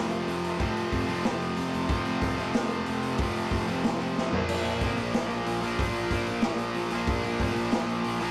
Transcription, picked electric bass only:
Already playing: F1
0.27 F1
0.61 F1
0.93 F1
1.10 F1
1.25 F1
1.58 F1
1.75 F1
1.90 F1
2.07 F1
2.22 C2
2.40 F1
2.56 F1
2.88 F1
3.20 F1
3.52 F1
3.68 F1
3.84 F1
4.18 F1
4.33 A#1
4.49 A#1
4.64 A#1
4.81 F1
4.98 A#1
5.14 A#1
5.47 A#1
5.79 A#1
6.11 A#1
6.28 A#1
6.44 A#1
6.75 A#1
6.92 A#1
7.08 A#1
7.24 A#1
7.40 F1
7.56 A#1
7.72 A#1
8.06 A#1

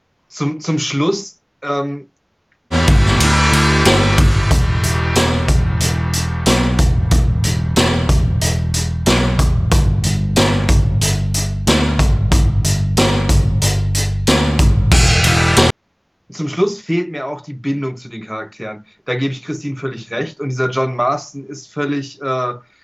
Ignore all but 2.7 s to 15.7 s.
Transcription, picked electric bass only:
Already playing: E2
2.88 G1
3.20 D2
3.52 D2
3.86 G1
4.18 G1
4.51 E1
4.84 E1
5.16 E1
5.49 E1
5.82 E1
6.47 B1
6.79 E1
7.11 E1
7.45 E1
7.77 E1
8.09 E1
8.43 E1
9.07 B1
9.39 E1
9.72 G1
10.05 G1
10.38 G1
10.69 G1
11.02 G1
11.67 D2
11.99 G1
12.31 G1
12.65 G1
12.97 G1
13.30 G1
13.63 G1
14.28 D2
14.59 G1
14.92 E1
15.25 E1
15.57 E1

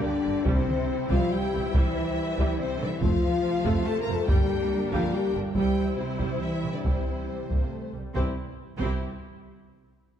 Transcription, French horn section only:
0.03 D4
0.47 C4
1.10 F4
1.33 G4
1.75 E4
2.58 C4
2.79 D4
2.89 E4
3.01 F4
3.86 A4
4.00 A#4
4.15 A4
4.28 G4
4.92 F4
5.14 G4
5.57 G4
5.99 C4
6.42 E4
6.74 D4
6.85 C4
8.16 C4

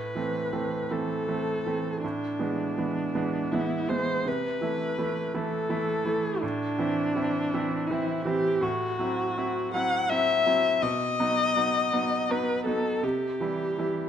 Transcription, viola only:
Already playing: B4
0.91 A4
2.04 D4
3.52 E4
3.89 C5
4.28 B4
5.34 A4
6.41 D4
7.87 E4
8.25 G4
8.63 F#4
9.74 F#5
10.10 E5
10.82 D#5
12.31 B4
12.65 A4
13.04 G4

